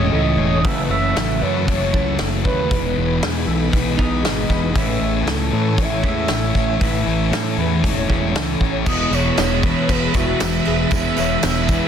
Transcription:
Already playing: distorted electric guitar A2 E3 A3, clean electric guitar A2 E3 G#3 C#4 E4 C#5, string machine A4 C#5 G#5, soft synth lead D#5
0.12 fingered electric bass C#2, distorted electric guitar A2 E3 A3, clean electric guitar A2 E3 C#4 E4 A4
0.36 fingered electric bass E1, distorted electric guitar E3 A3, clean electric guitar C#5
0.62 fingered electric bass F#1, distorted electric guitar F#2 C#3 F#3, clean electric guitar F#2 C#3 E3 A3 B4, string machine F#5 A5, kick, open hi-hat
0.66 clean electric guitar E4, soft synth lead E5
0.88 fingered electric bass F#1, distorted electric guitar C#3 F#3, soft synth lead E5
1.16 fingered electric bass A1, distorted electric guitar F#2 C#3 F#3, clean electric guitar A4, snare, open hi-hat
1.41 fingered electric bass F#2, distorted electric guitar C#3 F#3, clean electric guitar B4, soft synth lead C#5
1.67 fingered electric bass F#1, distorted electric guitar F#2 C#3 F#3, clean electric guitar C#5, soft synth lead C#5, kick, open hi-hat
1.93 fingered electric bass C#2, clean electric guitar F#2 C#3 E3 A3 E4, distorted electric guitar C#3 F#3, kick
2.18 fingered electric bass F#1, clean electric guitar F#2 C#3 E3 A3 E4 A4, distorted electric guitar F#2 C#3 F#3, snare, open hi-hat
2.44 fingered electric bass D#2, distorted electric guitar C#3 F#3, soft synth lead B4, clean electric guitar C#5, kick
2.69 fingered electric bass E1, distorted electric guitar E2 B2 E3, clean electric guitar E3 G#3 B3 D#4 B4, string machine D#4 G#5 B5, kick, open hi-hat
2.96 fingered electric bass E1, distorted electric guitar B2 E3
3.21 distorted electric guitar E2 B2 E3, fingered electric bass E2, clean electric guitar G#4, snare, open hi-hat
3.46 fingered electric bass B1, distorted electric guitar B2 E3, clean electric guitar A4
3.72 fingered electric bass B1, distorted electric guitar E2 B2 E3, clean electric guitar B4, kick, open hi-hat
3.97 fingered electric bass B1, distorted electric guitar B2 E3, clean electric guitar E3 G#3 B3 D#4, soft synth lead D#5, kick
4.23 fingered electric bass G#1, distorted electric guitar E2 B2 E3, clean electric guitar E3 G#3 B3 D#4 G#4, snare, open hi-hat
4.49 fingered electric bass E1, distorted electric guitar B2 E3, clean electric guitar B4, kick, snare
4.73 fingered electric bass A1, distorted electric guitar A2 E3 A3, clean electric guitar A2 E3 B4, string machine C#5 G#5 A5, soft synth lead E5, kick, open hi-hat
4.78 clean electric guitar C#4 E4
5.00 fingered electric bass A1, distorted electric guitar E3 A3
5.25 fingered electric bass C#2, distorted electric guitar A2 E3 A3, clean electric guitar A4, snare, open hi-hat
5.30 soft synth lead A4
5.51 fingered electric bass A2, distorted electric guitar E3 A3, clean electric guitar B4
5.77 fingered electric bass A1, distorted electric guitar A2 E3 A3, clean electric guitar C#5, kick, open hi-hat
5.81 soft synth lead E5
6.03 fingered electric bass E2, clean electric guitar A2 E3 G#3 C#4 E4, distorted electric guitar E3 A3, kick
6.28 fingered electric bass A1, distorted electric guitar A2 E3 A3, clean electric guitar A2 E3 C#4 E4 A4, snare, open hi-hat
6.54 fingered electric bass A1, distorted electric guitar E3 A3, clean electric guitar C#5, kick, snare
6.80 fingered electric bass A1, clean electric guitar A2 E3 C#4 E4 B4, distorted electric guitar A2 E3 A3, kick, open hi-hat
7.06 fingered electric bass A1, distorted electric guitar E3 A3
7.31 fingered electric bass A2, distorted electric guitar A2 E3 A3, clean electric guitar A4, snare, open hi-hat
7.57 fingered electric bass E2, distorted electric guitar E3 A3, clean electric guitar B4
7.83 fingered electric bass E1, distorted electric guitar A2 E3 A3, clean electric guitar C#5, kick, open hi-hat
8.09 fingered electric bass E1, clean electric guitar A2 E3 G#3 C#4 E4, distorted electric guitar E3 A3, kick
8.34 fingered electric bass C#2, clean electric guitar A2 E3 C#4 E4 A4, distorted electric guitar A2 E3 A3, snare, open hi-hat
8.60 fingered electric bass A1, distorted electric guitar E3 A3, clean electric guitar C#5, kick
8.84 fingered electric bass E1, distorted electric guitar E2 B2, clean electric guitar E3 G#3 B3 G#4, soft synth lead D#5, string machine E5 G#5 E6, kick, crash, tambourine
8.89 distorted electric guitar E3, clean electric guitar E4, string machine B4
9.11 fingered electric bass E1, distorted electric guitar B2 E3, clean electric guitar G#3 B3 E4 C#5, soft synth lead C#5, tambourine, crash
9.37 fingered electric bass E1, distorted electric guitar E2 B2 E3, clean electric guitar E3 G#3 B3 E4, snare, tambourine, crash
9.63 distorted electric guitar B2 E3, clean electric guitar G#3 B3 E4 B4, kick, crash
9.89 fingered electric bass E1, clean electric guitar G#4, soft synth lead B4, kick, tambourine, crash
10.14 fingered electric bass E1, distorted electric guitar B2 E3, clean electric guitar G#3 B3 E4 F#4, soft synth lead E5, kick, tambourine, crash
10.40 fingered electric bass E1, distorted electric guitar E2 B2 E3, clean electric guitar E3 G#3 B3 E4, snare, tambourine, crash
10.65 fingered electric bass E1, clean electric guitar G#4, crash
10.90 fingered electric bass E1, distorted electric guitar E2 B2 E3, clean electric guitar E3 G#3 B3 E4 G#4, soft synth lead E5, kick, tambourine, crash
11.16 fingered electric bass E1, distorted electric guitar B2 E3, clean electric guitar G#3 B3 E4 C#5, tambourine, crash
11.42 fingered electric bass E1, distorted electric guitar E2 B2 E3, clean electric guitar E3 G#3 B3 E4, snare, tambourine, crash
11.68 distorted electric guitar B2 E3, clean electric guitar G#3 B3 E4 B4, kick, tambourine, crash

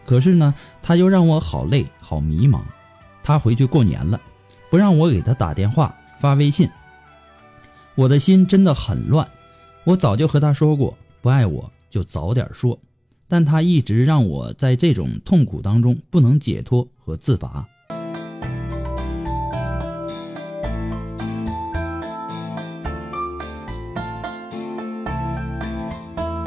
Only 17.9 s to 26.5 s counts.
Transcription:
Already playing: twelve-string acoustic guitar C3 E3 A3 C4 E4, five-string banjo E4
17.90 mandolin E5
18.14 twelve-string acoustic guitar A3 C4 E4, five-string banjo G4, tambourine
18.41 upright bass B1, twelve-string acoustic guitar B2 E3 G3 D4 E4, five-string banjo A4, mandolin E5, tambourine
18.69 twelve-string acoustic guitar G3 D4 E4, mandolin C6, tambourine
18.85 mandolin B5
18.97 twelve-string acoustic guitar B2 E3 G3 D4 E4, five-string banjo G4, tambourine
19.24 upright bass B1, twelve-string acoustic guitar G3 D4 E4, mandolin A5, tambourine
19.52 upright bass B1, twelve-string acoustic guitar E3 G3 D4 E4, five-string banjo E4, mandolin G5, tambourine
19.80 twelve-string acoustic guitar G3 D4 E4, five-string banjo E4
20.08 twelve-string acoustic guitar B2 E3 G3 D4 E4, tambourine
20.35 twelve-string acoustic guitar G3 D4 E4, five-string banjo G4, tambourine
20.63 upright bass A1, twelve-string acoustic guitar A2 E3 A3 C4 E4, five-string banjo A4, mandolin E5
20.91 twelve-string acoustic guitar A3 C4 E4, mandolin C6
21.18 twelve-string acoustic guitar A2 E3 A3 C4 E4, five-string banjo G4, tambourine
21.46 upright bass E2, twelve-string acoustic guitar A3 C4 E4, mandolin A5, tambourine
21.74 upright bass E2, twelve-string acoustic guitar E3 A3 C4 E4, five-string banjo E4, mandolin G5, tambourine
22.01 twelve-string acoustic guitar A3 C4 E4, five-string banjo E4, mandolin A5, tambourine
22.28 twelve-string acoustic guitar A2 E3 A3 C4 E4, tambourine
22.56 twelve-string acoustic guitar A3 C4 E4, five-string banjo G4, tambourine
22.84 upright bass D2, twelve-string acoustic guitar D3 A3 C4 F4, five-string banjo A4, mandolin F5
23.11 twelve-string acoustic guitar A3 C4 F4, mandolin D6
23.39 twelve-string acoustic guitar D3 A3 C4 F4, five-string banjo G4, tambourine
23.67 upright bass A1, twelve-string acoustic guitar A3 C4 F4, mandolin B5, tambourine
23.95 upright bass A1, twelve-string acoustic guitar D3 A3 C4 F4, five-string banjo F4, mandolin A5, tambourine
24.23 twelve-string acoustic guitar A3 C4 F4, five-string banjo F4, mandolin C6, tambourine
24.51 twelve-string acoustic guitar D3 A3 C4 F4, tambourine
24.78 twelve-string acoustic guitar A3 C4 F4, five-string banjo A4
25.06 upright bass C2, twelve-string acoustic guitar C3 E3 A3 C4 E4, five-string banjo A4, mandolin A5
25.34 twelve-string acoustic guitar A3 C4 E4, mandolin G5
25.61 twelve-string acoustic guitar C3 E3 A3 C4 E4, five-string banjo G4, mandolin A5, tambourine
25.88 upright bass E2, twelve-string acoustic guitar A3 C4 E4, mandolin C6, tambourine
26.17 upright bass E2, twelve-string acoustic guitar E3 A3 C4 E4, five-string banjo E4, tambourine
26.43 twelve-string acoustic guitar E4

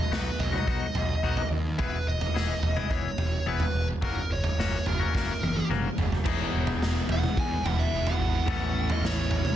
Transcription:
Already playing: lead electric guitar D#5
0.11 picked electric bass B1, clean electric guitar F#3 B3 D#4 F#4, lead electric guitar B4, snare
0.39 picked electric bass B1, lead electric guitar D#5, muted clean electric guitar stroke, floor tom
0.52 clean electric guitar F#3 B3 D#4 F#4, mid tom
0.67 picked electric bass B1, clean electric guitar F#3 B3 D#4 F#4, kick
0.95 picked electric bass B1, floor tom
1.23 picked electric bass B1, clean electric guitar F#3 B3 D#4 F#4
1.37 floor tom
1.50 picked electric bass D#2
1.78 picked electric bass E1, clean electric guitar E3 B3 E4 G#4, lead electric guitar B4, kick, floor tom
2.06 picked electric bass E1, lead electric guitar D#5, muted clean electric guitar stroke
2.21 floor tom
2.34 picked electric bass E1, clean electric guitar E3 B3 E4 G#4, snare
2.62 picked electric bass E1, muted clean electric guitar stroke, floor tom
2.76 clean electric guitar E3 B3 E4 G#4, mid tom
2.90 picked electric bass E1, clean electric guitar E3 B3 E4 G#4, lead electric guitar C#5, kick
3.18 picked electric bass E1, floor tom
3.46 picked electric bass E1, clean electric guitar E3 B3 E4 G#4, lead electric guitar B4
3.60 floor tom
3.75 picked electric bass E1
4.01 picked electric bass F#1, clean electric guitar F#3 A#3 C#4 F#4, lead electric guitar A#4, kick, floor tom
4.30 picked electric bass F#1, lead electric guitar C#5, muted clean electric guitar stroke
4.44 lead electric guitar C#5, floor tom
4.58 picked electric bass F#1, clean electric guitar F#3 A#3 C#4 F#4, snare
4.86 picked electric bass F#1, lead electric guitar A#4, muted clean electric guitar stroke, floor tom
5.00 clean electric guitar F#3 A#3 C#4 F#4
5.14 picked electric bass F#1, clean electric guitar F#3 A#3 C#4 F#4, kick, snare
5.42 picked electric bass F#1, high tom
5.57 high tom
5.69 picked electric bass F#1, clean electric guitar F#3 A#3 C#4 F#4, mid tom
5.98 picked electric bass F#1, floor tom
6.12 floor tom
6.24 picked electric bass E1, clean electric guitar E2 B2 E3 B3 D#4 G#4, overdriven electric guitar E3 G#3 B3, kick, floor tom, crash
6.54 picked electric bass E1
6.67 floor tom
6.82 picked electric bass E1, snare
7.09 picked electric bass E1, lead electric guitar F#5, floor tom
7.23 mid tom
7.37 picked electric bass E2, lead electric guitar G#5, kick
7.64 picked electric bass E1, overdriven electric guitar E3 G#3 B3 E4, lead electric guitar F#5, floor tom
7.79 lead electric guitar E5
7.92 picked electric bass E1, overdriven electric guitar E3 G#3 B3
8.07 lead electric guitar F#5, floor tom
8.19 picked electric bass G#1
8.46 picked electric bass A1, clean electric guitar A2 E3 B3 C#4 A4, overdriven electric guitar A2 E3 A3 C#4, kick, floor tom
8.50 overdriven electric guitar E4
8.90 lead electric guitar D#5, floor tom
9.02 picked electric bass A1, lead electric guitar C#5, snare
9.31 floor tom
9.45 mid tom

